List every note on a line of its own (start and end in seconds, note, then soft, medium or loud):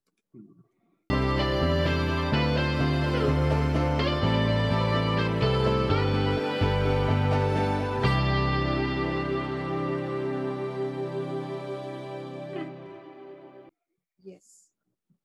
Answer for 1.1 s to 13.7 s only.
1.10 1.58 C2 loud
1.10 2.34 G2 medium
1.10 2.28 D3 medium
1.10 2.31 G3 medium
1.10 1.12 C4 medium
1.10 2.31 C4 medium
1.10 1.32 C4 medium
1.10 1.12 D4 medium
1.10 1.33 D4 medium
1.10 1.13 E4 medium
1.10 2.31 E4 medium
1.10 1.33 E4 medium
1.10 1.38 G4 loud
1.10 1.41 G4 medium
1.10 1.33 A4 medium
1.10 1.35 C5 medium
1.10 1.37 C5 medium
1.10 1.35 C6 medium
1.14 1.35 G3 medium
1.14 1.36 D4 medium
1.14 1.38 E4 medium
1.36 1.61 G3 medium
1.36 1.57 C4 medium
1.36 1.57 D4 medium
1.36 1.61 D4 medium
1.36 1.57 E4 medium
1.36 1.60 E4 medium
1.36 1.57 G4 medium
1.36 1.59 C5 medium
1.36 2.31 D5 medium
1.36 1.87 D5 loud
1.36 2.31 D6 medium
1.60 2.29 E2 medium
1.60 1.84 G3 medium
1.60 1.80 C4 medium
1.60 1.81 D4 medium
1.60 1.85 D4 medium
1.60 1.81 E4 medium
1.60 1.85 E4 medium
1.60 1.81 G4 loud
1.60 1.84 C5 medium
1.84 2.08 C3 medium
1.84 2.09 E3 loud
1.84 2.09 G3 loud
1.84 2.04 C4 medium
1.84 2.04 D4 medium
1.84 2.09 D4 loud
1.84 2.05 E4 medium
1.84 2.08 E4 loud
1.84 2.05 A4 loud
1.84 2.30 C5 loud
1.84 2.07 C5 medium
2.07 2.32 G3 medium
2.07 2.28 C4 medium
2.07 2.28 D4 medium
2.07 2.32 D4 medium
2.07 2.28 E4 medium
2.07 2.33 E4 medium
2.07 2.29 G4 medium
2.07 2.32 C5 medium
2.31 2.77 D2 loud
2.31 3.00 A2 medium
2.31 2.56 D3 medium
2.31 4.21 D3 medium
2.31 2.56 A3 medium
2.31 8.00 A3 medium
2.31 2.52 C4 medium
2.31 5.86 C4 medium
2.31 2.56 C4 medium
2.31 2.52 D4 medium
2.31 2.52 F4 medium
2.31 4.21 F4 medium
2.31 2.56 F4 medium
2.31 2.53 A4 loud
2.31 2.55 B4 loud
2.31 4.19 C5 medium
2.31 2.54 C5 medium
2.31 4.19 C6 medium
2.55 2.76 C4 medium
2.55 2.79 C4 soft
2.55 2.76 D4 medium
2.55 2.76 F4 medium
2.55 2.80 F4 medium
2.55 2.76 A4 medium
2.55 2.80 C5 medium
2.55 3.24 C5 medium
2.79 3.25 D2 loud
2.79 3.03 D3 loud
2.79 3.04 A3 loud
2.79 2.99 C4 medium
2.79 3.04 C4 loud
2.79 3.00 D4 medium
2.79 3.00 F4 medium
2.79 3.03 F4 loud
2.79 3.00 G4 medium
2.79 3.02 C5 loud
3.02 3.23 C4 medium
3.02 3.27 C4 medium
3.02 3.23 D4 medium
3.02 3.24 F4 medium
3.02 3.28 F4 medium
3.02 3.24 A4 medium
3.02 3.27 C5 medium
3.26 4.19 D2 loud
3.26 3.51 A3 medium
3.26 3.47 C4 medium
3.26 3.52 C4 medium
3.26 3.47 D4 medium
3.26 3.47 F4 medium
3.26 3.51 F4 medium
3.26 3.48 A4 medium
3.26 3.49 C5 medium
3.50 3.71 C4 loud
3.50 3.74 C4 medium
3.50 3.71 D4 loud
3.50 3.71 F4 loud
3.50 3.75 F4 medium
3.50 3.71 A4 loud
3.50 3.75 C5 medium
3.74 3.99 D3 loud
3.74 3.99 A3 medium
3.74 3.95 C4 loud
3.74 3.99 C4 loud
3.74 3.95 D4 loud
3.74 3.95 F4 medium
3.74 3.98 F4 loud
3.74 3.95 A4 loud
3.74 3.97 C5 loud
3.98 4.18 C4 medium
3.98 4.22 C4 medium
3.98 4.18 D4 medium
3.98 4.19 F4 medium
3.98 4.23 F4 medium
3.98 4.19 A4 medium
3.98 4.22 C5 medium
3.98 5.22 D5 loud
4.22 4.67 A1 loud
4.22 4.46 A2 medium
4.22 4.90 A2 medium
4.22 5.88 E3 medium
4.22 4.47 E3 medium
4.22 4.90 E3 medium
4.22 4.47 G3 medium
4.22 4.42 C4 loud
4.22 4.47 C4 loud
4.22 4.42 E4 medium
4.22 4.46 E4 medium
4.22 8.00 G4 medium
4.22 4.43 G4 medium
4.22 4.43 A4 loud
4.22 4.44 A4 medium
4.22 5.40 B4 medium
4.22 5.39 B5 medium
4.45 4.70 G3 medium
4.45 4.66 C4 medium
4.45 4.70 C4 medium
4.45 4.66 E4 medium
4.45 4.71 E4 medium
4.45 4.67 G4 medium
4.45 4.70 A4 medium
4.45 4.67 A4 medium
4.70 5.38 A1 loud
4.70 4.94 A2 loud
4.70 4.94 E3 loud
4.70 4.95 G3 medium
4.70 4.90 C4 loud
4.70 4.94 C4 loud
4.70 4.90 E4 medium
4.70 4.93 E4 loud
4.70 4.91 G4 medium
4.70 4.91 A4 loud
4.70 4.92 A4 loud
4.93 5.16 G3 medium
4.93 5.14 C4 loud
4.93 5.17 C4 medium
4.93 5.14 E4 medium
4.93 5.18 E4 medium
4.93 5.14 G4 medium
4.93 5.18 A4 medium
4.93 5.15 A4 loud
5.17 5.41 G3 medium
5.17 5.38 C4 medium
5.17 5.42 C4 medium
5.17 5.38 E4 medium
5.17 5.41 E4 medium
5.17 5.38 G4 medium
5.17 5.38 A4 medium
5.17 5.40 A4 medium
5.17 5.25 C5 medium
5.41 5.86 C2 medium
5.41 5.65 G3 medium
5.41 5.61 C4 medium
5.41 5.65 C4 medium
5.41 5.62 E4 medium
5.41 5.66 E4 medium
5.41 5.62 G4 loud
5.41 5.65 A4 medium
5.41 5.88 A4 medium
5.41 5.90 A4 medium
5.41 5.62 B4 loud
5.41 5.88 A5 loud
5.65 5.89 A2 loud
5.65 5.89 E3 medium
5.65 5.90 G3 loud
5.65 5.85 C4 medium
5.65 5.90 C4 loud
5.65 5.85 E4 medium
5.65 5.90 E4 loud
5.65 5.86 G4 medium
5.65 5.88 A4 loud
5.65 5.86 C5 loud
5.88 6.34 G1 loud
5.88 6.57 G2 medium
5.88 8.02 D3 medium
5.88 6.57 D3 medium
5.88 6.29 B3 medium
5.88 8.01 B3 medium
5.88 6.29 D4 medium
5.88 6.13 D4 soft
5.88 7.29 G4 medium
5.88 6.29 G4 medium
5.88 6.13 G4 medium
5.88 6.13 A4 medium
5.88 6.29 A4 medium
5.88 7.53 B4 medium
5.88 7.29 G5 medium
6.12 6.37 G3 medium
6.12 6.37 B3 medium
6.12 6.37 D4 medium
6.12 6.37 G4 medium
6.12 6.35 A4 medium
6.36 6.56 B3 medium
6.36 6.57 D4 medium
6.36 6.60 D4 medium
6.36 6.57 G4 medium
6.36 6.61 G4 medium
6.36 6.60 A4 medium
6.36 6.57 B4 medium
6.60 7.06 G1 loud
6.60 6.84 G3 medium
6.60 6.80 B3 medium
6.60 6.85 B3 loud
6.60 6.80 D4 medium
6.60 6.85 D4 loud
6.60 6.81 G4 medium
6.60 6.85 G4 loud
6.60 6.81 A4 loud
6.60 6.83 A4 loud
6.84 7.04 B3 medium
6.84 7.04 D4 medium
6.84 7.08 D4 medium
6.84 7.05 G4 medium
6.84 7.09 G4 medium
6.84 7.08 A4 medium
6.84 7.05 A4 loud
7.08 8.00 G1 loud
7.08 7.28 B3 medium
7.08 7.32 B3 medium
7.08 7.28 D4 medium
7.08 7.33 D4 medium
7.08 7.28 G4 medium
7.08 7.32 G4 medium
7.08 7.29 A4 medium
7.08 7.30 A4 medium
7.31 7.52 B3 loud
7.31 7.52 D4 loud
7.31 7.56 D4 medium
7.31 7.52 G4 loud
7.31 7.56 G4 medium
7.31 7.56 A4 medium
7.31 8.02 A4 medium
7.31 7.52 A4 loud
7.31 8.02 A5 loud
7.55 7.80 G3 loud
7.55 7.75 B3 loud
7.55 7.80 B3 medium
7.55 7.76 D4 loud
7.55 7.80 D4 loud
7.55 7.76 G4 loud
7.55 7.80 G4 loud
7.55 7.76 A4 loud
7.55 7.78 A4 loud
7.79 7.99 B3 medium
7.79 8.00 D4 medium
7.79 8.05 D4 soft
7.79 8.00 G4 medium
7.79 8.04 G4 medium
7.79 8.03 A4 medium
7.79 8.00 B4 loud
7.98 12.83 C3 medium
7.98 12.82 C4 medium
8.03 12.86 C2 medium
8.03 12.86 C2 loud
8.03 12.89 E3 medium
8.03 12.61 E3 medium
8.03 12.61 C4 medium
8.03 12.60 D4 medium
8.03 12.85 D4 medium
8.03 12.61 E4 medium
8.03 12.60 G4 medium
8.03 12.61 G4 medium
8.03 12.61 D5 medium
8.03 12.61 G5 medium
8.07 12.93 G3 medium
8.07 12.89 E4 medium
8.11 12.97 C4 medium
8.11 13.01 E4 medium
8.19 13.04 D5 medium